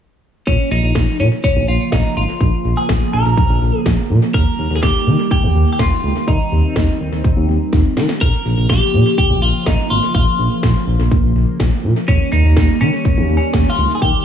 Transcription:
0.47 0.57 A#1 loud
0.47 4.30 C#3 medium
0.47 4.30 F3 medium
0.47 6.24 A#3 medium
0.47 0.71 C#4 medium
0.47 kick loud
0.71 0.81 A#1 loud
0.71 1.16 D#4 medium
0.83 0.93 A#1 loud
0.95 1.05 A#1 medium
0.95 kick loud
0.95 snare loud
1.19 1.29 A#2 medium
1.19 1.26 C#4 medium
1.44 1.68 C#4 medium
1.44 kick loud
1.56 1.65 A#1 loud
1.68 1.78 A#1 loud
1.68 1.92 F4 medium
1.92 2.02 A#1 loud
1.92 2.17 D#4 medium
1.92 kick loud
1.92 snare loud
2.16 2.26 G#1 medium
2.16 2.79 F4 medium
2.41 2.50 A#1 loud
2.41 kick loud
2.65 2.74 A#1 loud
2.77 3.11 G#4 loud
2.89 2.99 A#1 medium
2.89 kick loud
2.89 snare loud
3.13 3.23 A#1 loud
3.13 3.78 A#4 medium
3.25 3.35 A#1 loud
3.37 kick loud
3.50 3.59 A#1 medium
3.62 3.71 A#1 loud
3.78 4.06 G#4 medium
3.86 3.95 A#1 loud
3.86 kick loud
3.86 snare loud
4.10 4.20 A#2 loud
4.34 4.44 D#2 loud
4.34 8.17 D#3 medium
4.34 8.18 G3 medium
4.34 4.75 A#4 loud
4.34 kick loud
4.58 4.68 D#2 loud
4.70 4.80 D#2 loud
4.76 4.82 G#4 medium
4.83 4.92 D#2 medium
4.83 5.30 G4 medium
4.83 kick loud
4.83 snare loud
5.07 5.16 D#3 loud
5.31 5.70 G4 medium
5.31 kick loud
5.43 5.53 D#2 medium
5.55 5.65 D#2 loud
5.73 5.79 G4 medium
5.79 5.89 D#2 medium
5.79 6.28 F4 medium
5.79 kick loud
5.79 snare loud
6.03 6.13 C#2 loud
6.28 6.37 D#2 loud
6.28 8.19 C4 medium
6.28 7.93 D#4 medium
6.28 kick loud
6.52 6.61 D#2 medium
6.76 6.86 D#2 loud
6.76 kick loud
6.76 snare loud
7.00 7.10 D#2 loud
7.12 7.22 D#2 medium
7.24 kick loud
7.37 7.46 D#2 loud
7.49 7.58 D#2 loud
7.73 7.82 D#2 loud
7.73 kick loud
7.73 snare medium
7.97 8.07 D#3 loud
7.97 snare medium
8.09 snare medium
8.21 8.31 A#1 loud
8.21 12.04 C#3 medium
8.21 12.04 F3 medium
8.21 12.04 A#3 medium
8.21 8.69 A#4 loud
8.21 kick loud
8.45 8.55 A#1 loud
8.57 8.67 A#1 loud
8.69 8.79 A#1 medium
8.69 9.15 G4 loud
8.69 kick loud
8.69 snare loud
8.94 9.03 A#2 medium
9.18 9.41 G4 medium
9.18 kick loud
9.30 9.40 A#1 loud
9.42 9.52 A#1 loud
9.42 9.65 F4 medium
9.66 9.76 A#1 loud
9.66 9.91 D#4 medium
9.66 kick loud
9.66 snare loud
9.90 10.00 G#1 medium
9.90 10.13 F4 medium
10.14 10.24 A#1 loud
10.14 10.60 F4 medium
10.14 kick loud
10.39 10.48 A#1 loud
10.63 10.73 A#1 loud
10.63 kick loud
10.63 snare loud
10.87 10.97 A#1 medium
10.99 11.09 A#1 loud
11.11 kick loud
11.23 11.33 A#1 loud
11.36 11.45 A#1 loud
11.60 11.69 A#1 loud
11.60 kick loud
11.60 snare loud
11.84 11.94 A#2 loud
12.08 12.18 D#2 loud
12.08 14.24 D#3 medium
12.08 14.24 G3 medium
12.08 14.24 A#3 medium
12.08 12.32 C#4 medium
12.08 kick loud
12.32 12.42 D#2 loud
12.32 12.80 D#4 medium
12.45 12.54 D#2 loud
12.57 12.66 D#2 loud
12.57 kick loud
12.57 snare loud
12.81 12.90 D#3 loud
12.81 13.36 C#4 medium
13.05 kick loud
13.17 13.27 D#2 loud
13.29 13.39 D#2 loud
13.37 13.70 C#4 medium
13.53 13.63 D#2 medium
13.53 kick loud
13.53 snare loud
13.70 13.95 F4 medium
13.78 13.87 C#2 medium
13.95 14.02 G#4 medium
14.02 14.11 D#2 loud
14.02 14.24 G4 loud
14.02 kick loud

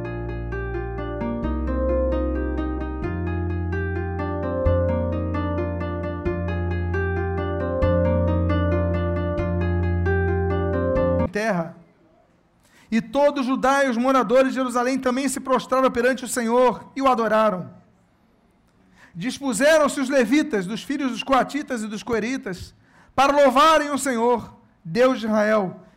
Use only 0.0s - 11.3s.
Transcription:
0.00 1.40 A#1 medium
0.00 1.20 A#3 medium
0.00 0.98 C4 medium
0.00 0.97 D4 medium
0.00 0.74 F4 medium
0.05 0.28 G#4 medium
0.29 0.58 G#4 medium
0.52 2.35 G4 medium
0.74 1.89 F4 medium
0.98 1.50 D4 medium
1.21 4.42 A#3 medium
1.43 2.99 C2 medium
1.43 2.11 D#4 medium
1.67 4.42 C4 medium
1.89 3.03 F4 medium
2.12 2.57 D#4 medium
2.35 3.33 G4 medium
2.58 2.80 D#4 medium
2.80 4.25 D#4 medium
3.02 4.62 F2 medium
3.02 3.95 F4 medium
3.27 3.49 G#4 medium
3.50 3.78 G#4 medium
3.72 6.08 G4 medium
3.95 5.57 F4 medium
4.19 4.65 D4 medium
4.43 7.43 C4 medium
4.65 6.22 F2 medium
4.65 5.18 D4 medium
4.89 8.04 A#3 medium
5.12 5.40 D#4 medium
5.34 5.80 D4 medium
5.58 6.25 F4 medium
5.80 6.03 D4 medium
6.03 7.37 D4 medium
6.25 7.79 F2 medium
6.25 7.16 F4 medium
6.48 6.70 G#4 medium
6.71 7.00 G#4 medium
6.94 9.29 G4 medium
7.16 8.71 F4 medium
7.37 7.82 D4 medium
7.60 10.60 C4 medium
7.82 9.35 F2 medium
7.82 8.34 D4 medium
8.05 11.19 A#3 medium
8.28 8.55 D#4 medium
8.49 8.93 D4 medium
8.72 9.38 F4 medium
8.94 9.16 D4 medium
9.16 10.50 D4 medium
9.38 10.93 F2 medium
9.38 10.27 F4 medium
9.61 9.82 G#4 medium
9.83 10.12 G#4 medium
10.06 11.26 G4 medium
10.28 11.26 F4 medium
10.50 10.96 D4 medium
10.73 11.26 C4 medium
10.95 11.26 F2 medium
10.95 11.26 D4 medium
11.19 11.26 A#3 medium

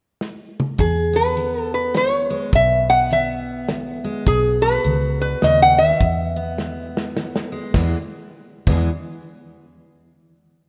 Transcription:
0.21 snare medium
0.60 mid tom medium
0.78 1.32 E2 medium
0.78 2.30 E2 medium
0.78 1.15 G#4 medium
0.78 kick medium
0.78 closed hi-hat medium
1.13 2.89 B3 medium
1.13 1.62 B4 medium
1.37 1.90 E3 medium
1.37 closed hi-hat medium
1.62 1.73 A4 medium
1.74 1.97 B4 medium
1.94 2.48 E3 medium
1.94 2.50 C#5 medium
1.94 snare medium
1.94 closed hi-hat medium
2.30 2.50 G#3 medium
2.53 4.04 B1 medium
2.53 3.06 E2 medium
2.53 2.89 E5 medium
2.53 kick loud
2.53 closed hi-hat medium
2.89 6.36 B3 medium
2.89 3.12 F#5 loud
3.11 3.64 E3 medium
3.11 4.01 E5 medium
3.11 closed hi-hat medium
3.69 4.22 E3 medium
3.69 snare medium
3.69 closed hi-hat medium
4.04 4.24 G#3 medium
4.26 4.77 B1 medium
4.26 4.80 B2 medium
4.26 4.63 G#4 medium
4.26 kick loud
4.26 closed hi-hat medium
4.62 5.98 F#4 medium
4.62 5.20 B4 medium
4.84 5.34 C#2 medium
4.84 5.38 D#3 medium
4.84 closed hi-hat medium
5.21 5.44 B4 medium
5.42 5.92 D#2 medium
5.42 5.78 C#3 medium
5.42 5.60 D#5 medium
5.42 snare medium
5.42 closed hi-hat medium
5.62 5.79 F#5 loud
5.78 6.01 D#3 medium
5.78 7.13 E5 medium
6.00 7.52 E2 medium
6.00 6.54 E2 medium
6.00 kick loud
6.00 closed hi-hat medium
6.36 7.75 B3 medium
6.58 7.12 E3 medium
6.58 snare medium
6.97 snare medium
7.17 7.70 E3 medium
7.17 snare medium
7.36 snare medium
7.52 7.72 G#3 medium
7.74 7.95 E2 medium
7.74 7.94 E2 medium
7.74 7.96 E3 medium
7.74 7.96 G#3 medium
7.74 7.96 B3 medium
7.74 7.97 G#4 soft
7.74 kick medium
7.74 snare medium
8.67 8.88 E2 medium
8.67 8.88 E3 medium
8.67 8.89 G#3 medium
8.67 8.89 B3 medium
8.67 kick loud
8.67 crash medium
8.71 8.90 G#4 medium

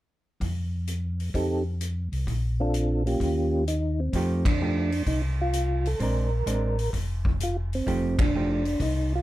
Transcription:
0.40 1.30 F2 medium
0.40 kick soft
0.40 open hi-hat soft
0.87 closed hi-hat soft
1.20 open hi-hat soft
1.34 2.09 F2 medium
1.34 1.63 C4 medium
1.34 1.63 D#4 medium
1.34 1.63 G4 soft
1.34 1.64 A4 medium
1.34 kick soft
1.34 open hi-hat soft
1.81 closed hi-hat soft
2.12 2.26 C2 medium
2.12 open hi-hat soft
2.27 3.16 A#1 medium
2.27 kick soft
2.27 open hi-hat soft
2.60 3.03 C4 medium
2.60 3.03 D4 medium
2.60 3.03 F4 medium
2.60 3.04 A4 medium
2.74 closed hi-hat soft
3.06 3.64 A#3 medium
3.06 3.64 C#4 soft
3.06 3.65 F4 soft
3.06 3.65 G4 medium
3.06 open hi-hat soft
3.20 4.09 D#2 medium
3.20 kick soft
3.20 open hi-hat soft
3.68 4.00 D#4 medium
3.68 closed hi-hat soft
4.00 4.47 C4 medium
4.13 5.02 F2 medium
4.13 4.43 F3 soft
4.13 4.43 A3 medium
4.13 4.43 D#4 medium
4.13 4.43 G4 medium
4.13 kick soft
4.13 open hi-hat soft
4.45 5.03 D4 medium
4.45 kick medium
4.45 ride medium
4.61 4.89 F3 soft
4.61 4.89 A3 soft
4.61 4.90 D#4 soft
4.61 4.90 G4 soft
4.92 open hi-hat soft
5.06 5.95 C2 medium
5.06 5.22 D#4 medium
5.06 kick soft
5.06 open hi-hat soft
5.41 5.88 F4 medium
5.53 closed hi-hat soft
5.86 6.00 A4 medium
5.86 open hi-hat soft
5.99 6.43 A#1 medium
5.99 6.29 G#3 soft
5.99 6.29 C4 medium
5.99 6.29 D4 medium
5.99 6.90 A#4 medium
5.99 kick soft
5.99 open hi-hat soft
6.46 6.89 A1 medium
6.46 6.75 G#3 soft
6.46 6.75 C4 soft
6.46 6.75 D4 soft
6.46 closed hi-hat soft
6.79 open hi-hat soft
6.93 7.82 F1 medium
6.93 kick soft
6.93 open hi-hat soft
7.25 kick soft
7.40 7.57 F4 loud
7.40 closed hi-hat soft
7.73 8.21 C4 medium
7.73 open hi-hat soft
7.86 8.75 F1 medium
7.86 8.15 F3 medium
7.86 8.15 A3 medium
7.86 8.15 D#4 medium
7.86 8.15 G4 medium
7.86 kick soft
7.86 open hi-hat soft
8.19 8.82 D4 medium
8.19 kick medium
8.19 ride medium
8.35 8.62 F3 soft
8.35 8.62 A3 medium
8.35 8.62 D#4 medium
8.35 8.63 G4 medium
8.65 open hi-hat soft
8.80 9.22 C2 medium
8.80 9.13 D#4 medium
8.80 kick soft
8.80 open hi-hat soft
9.15 9.22 F4 medium

